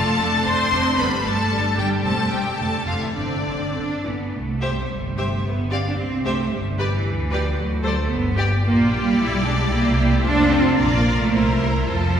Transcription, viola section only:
0.00 0.18 A3 medium
0.00 0.18 D4 soft
0.19 0.45 A3 soft
0.19 0.45 D4 soft
0.46 0.69 A3 medium
0.46 0.70 D4 soft
0.71 0.97 A3 soft
0.71 0.97 D4 medium
0.98 1.23 G3 medium
0.98 1.22 D4 medium
1.24 1.48 G3 soft
1.24 1.49 D4 soft
1.50 1.75 G3 soft
1.50 1.75 D4 soft
1.76 2.02 G3 soft
1.76 2.03 D4 medium
2.03 2.29 G3 soft
2.03 2.29 C4 soft
2.30 2.58 G3 soft
2.30 2.58 C4 soft
2.59 2.86 D3 soft
2.59 2.86 A3 soft
2.87 3.15 D3 soft
2.87 3.16 A3 soft
3.16 3.44 D3 soft
3.16 3.44 C4 soft
3.45 3.73 D3 soft
3.45 3.75 C4 soft
3.75 3.83 D3 soft
4.04 4.12 E3 soft
4.61 4.75 G4 soft
5.17 5.30 G4 soft
5.70 5.83 G4 soft
6.25 6.37 G4 medium
6.78 6.91 G4 soft
7.31 7.44 G4 medium
7.84 7.96 A4 medium
8.35 8.48 G4 medium
8.62 9.12 F4 medium
9.17 9.43 E4 medium
9.44 9.70 D4 medium
9.68 10.22 E4 medium
10.22 10.76 F4 medium
10.77 11.28 F4 medium
11.32 11.88 E4 medium
11.89 12.19 F4 medium

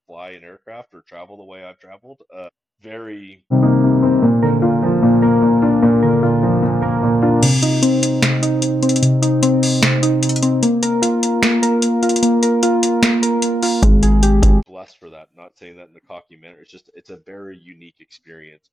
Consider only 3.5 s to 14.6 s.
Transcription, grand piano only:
3.50 3.83 C3 medium
3.50 3.82 D#3 medium
3.50 4.24 G3 medium
3.50 3.63 A#3 medium
3.50 4.03 C4 medium
3.63 4.23 A#3 medium
3.83 4.23 C3 medium
4.03 4.23 C4 medium
4.22 4.61 A#2 medium
4.42 5.42 D3 medium
4.62 5.01 A#2 medium
4.83 5.83 F3 medium
5.03 5.40 A#2 medium
5.23 6.23 A#3 loud
5.42 5.81 A#2 medium
5.62 6.62 D4 medium
5.82 6.21 A#2 loud
6.03 7.03 D3 medium
6.23 6.61 A#2 medium
6.43 7.43 F3 medium
6.63 7.01 A#2 medium
6.82 7.42 A#3 medium
7.03 7.43 A#2 medium
7.22 7.42 D4 medium

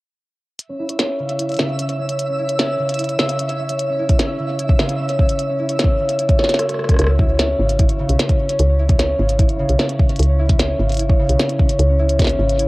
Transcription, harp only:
0.69 0.99 C#4 medium
0.79 1.39 E4 medium
0.89 1.49 C#5 medium
0.99 1.69 C#4 medium
1.19 1.58 C#3 medium
1.39 2.39 E4 medium
1.49 1.89 C#5 medium
1.59 2.78 C#3 medium
1.69 1.78 C#4 medium
1.79 1.99 C#4 medium
1.89 2.49 C#5 medium
1.99 2.09 C#4 medium
2.09 2.29 C#4 medium
2.29 2.59 C#4 medium
2.39 2.99 E4 medium
2.49 3.09 C#5 medium
2.59 3.29 C#4 medium
2.79 3.18 C#3 medium
2.99 3.99 E4 medium
3.09 3.49 C#5 medium
3.19 4.38 C#3 medium
3.29 3.39 C#4 medium
3.39 3.59 C#4 medium
3.49 4.09 C#5 medium
3.59 3.69 C#4 medium
3.69 3.89 C#4 medium
3.89 4.19 C#4 medium
3.99 4.59 E4 medium
4.09 4.69 C#5 medium
4.19 4.89 C#4 medium
4.39 4.78 C#3 medium
4.59 5.59 E4 medium
4.69 5.09 C#5 medium
4.79 5.98 C#3 loud
4.89 4.99 C#4 medium
4.99 5.19 C#4 medium
5.09 5.69 C#5 medium
5.19 5.29 C#4 medium
5.29 5.49 C#4 medium
5.49 5.79 C#4 medium
5.59 6.19 E4 medium
5.69 6.29 C#5 medium
5.79 6.69 C#4 medium
5.99 7.04 C#3 medium
6.19 7.19 E4 medium
6.29 6.39 C#5 medium
6.39 7.29 C#5 loud
6.49 6.59 F#4 medium
6.59 9.03 F#4 medium
6.69 6.79 C#4 medium
6.79 6.89 C#4 medium
6.89 7.09 C#4 medium
7.09 7.39 C#4 medium
7.19 7.79 E4 medium
7.29 7.89 C#5 medium
7.39 8.09 C#4 loud
7.59 7.98 C#3 medium
7.79 8.79 E4 medium
7.89 8.29 C#5 medium
7.99 9.18 C#3 medium
8.09 8.19 C#4 medium
8.19 8.39 C#4 medium
8.29 8.89 C#5 medium
8.39 8.49 C#4 medium
8.49 8.69 C#4 medium
8.69 8.99 C#4 medium
8.79 9.39 E4 medium
8.89 9.49 C#5 medium
8.99 9.69 C#4 loud
9.19 9.58 C#3 medium
9.39 10.39 E4 medium
9.49 9.89 C#5 medium
9.59 10.78 C#3 loud
9.69 9.79 C#4 medium
9.79 9.99 C#4 medium
9.89 10.49 C#5 medium
9.99 10.09 C#4 medium
10.09 10.29 C#4 medium
10.29 10.59 C#4 medium
10.39 10.99 E4 loud
10.49 11.09 C#5 medium
10.59 11.29 C#4 loud
10.79 11.18 C#3 medium
10.99 11.99 E4 medium
11.09 11.49 C#5 medium
11.19 12.38 C#3 medium
11.29 11.39 C#4 medium
11.39 11.59 C#4 medium
11.49 12.09 C#5 medium
11.59 11.69 C#4 medium
11.69 11.89 C#4 medium
11.89 12.19 C#4 medium
11.99 12.59 E4 medium
12.09 12.67 C#5 medium
12.19 12.67 C#4 loud
12.39 12.67 C#3 medium
12.59 12.67 E4 medium

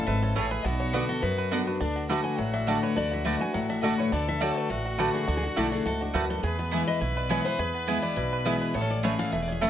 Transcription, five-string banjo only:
0.00 0.20 E4 medium
0.00 0.34 A4 medium
0.08 0.49 B4 medium
0.23 0.63 C#4 medium
0.36 0.65 A4 medium
0.51 0.65 B4 medium
0.64 1.06 B3 medium
0.80 1.08 F#4 medium
0.94 1.35 B4 medium
1.09 1.49 F#4 medium
1.23 1.50 B3 medium
1.38 1.66 B4 medium
1.52 1.80 B3 medium
1.67 1.81 B4 medium
1.80 2.53 D4 medium
1.96 2.24 F#4 soft
2.10 2.51 B4 medium
2.25 2.67 F#4 medium
2.39 3.54 F#3 medium
2.54 2.96 D4 medium
2.67 3.11 F#4 medium
2.83 3.23 B4 medium
2.96 3.69 D4 medium
3.12 3.40 F#4 medium
3.25 3.66 B4 medium
3.41 3.82 F#4 medium
3.54 4.94 F#3 medium
3.69 4.12 D4 medium
3.83 4.40 F#4 medium
3.98 4.38 B4 medium
4.12 4.53 D4 medium
4.41 4.69 F#4 medium
4.56 4.96 D4 medium
4.70 4.84 F#4 medium
4.85 5.25 F#4 medium
4.99 5.40 B4 medium
5.14 5.26 D4 medium
5.28 5.69 D4 medium
5.43 5.55 F#4 soft
5.56 5.84 F#4 medium
5.72 6.12 D4 medium
5.86 6.00 F#4 medium
6.01 6.41 F#4 medium
6.15 6.43 B4 medium
6.30 6.43 D4 medium
6.44 6.85 G#4 medium
6.59 6.99 B3 medium
6.73 7.01 E4 medium
6.88 7.16 B4 medium
7.01 7.88 E4 medium
7.17 7.44 B4 medium
7.30 7.58 G#4 medium
7.46 7.85 B4 medium
7.59 8.00 G#4 medium
7.74 8.14 B3 soft
7.88 8.16 E4 medium
8.03 8.31 B4 medium
8.17 8.58 E4 medium
8.33 8.60 B4 medium
8.46 8.75 G#4 medium
8.61 8.75 B4 medium
8.75 8.81 B3 medium
8.81 9.04 C#4 medium
9.04 9.45 B4 medium
9.19 9.59 A4 medium
9.33 9.70 A3 medium
9.48 9.70 C#4 medium
9.61 9.70 A4 medium

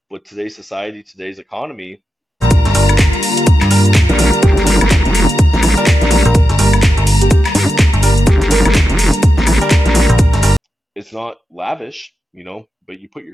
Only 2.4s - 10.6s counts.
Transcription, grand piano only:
2.40 2.73 G3 medium
2.40 2.73 D4 medium
2.40 2.73 A#4 loud
2.75 2.82 G3 medium
2.75 2.82 D4 medium
2.75 2.82 A#4 loud
3.71 3.78 G3 medium
3.71 3.78 D4 medium
3.71 3.78 A#4 loud
4.09 4.17 G3 medium
4.09 4.17 D4 medium
4.09 4.17 A#4 medium
4.19 4.65 G3 medium
4.19 4.65 D4 medium
4.19 4.65 A#4 medium
4.67 4.78 G3 medium
4.67 4.78 D4 medium
4.67 4.78 A#4 medium
5.77 6.57 G3 medium
5.77 6.57 D4 medium
5.77 6.57 A#4 loud
6.59 6.66 G3 medium
6.59 6.66 D4 medium
6.59 6.66 A#4 loud
8.03 8.10 G3 medium
8.03 8.10 D4 medium
8.03 8.10 A#4 loud
8.51 8.62 G3 medium
8.51 8.62 D4 medium
8.51 8.62 A#4 loud
9.61 10.41 G3 medium
9.61 10.41 D4 medium
9.61 10.41 A#4 loud
10.43 10.50 G3 medium
10.43 10.50 D4 medium
10.43 10.50 A#4 loud

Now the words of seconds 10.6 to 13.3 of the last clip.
it's not lavish, you know, but you put your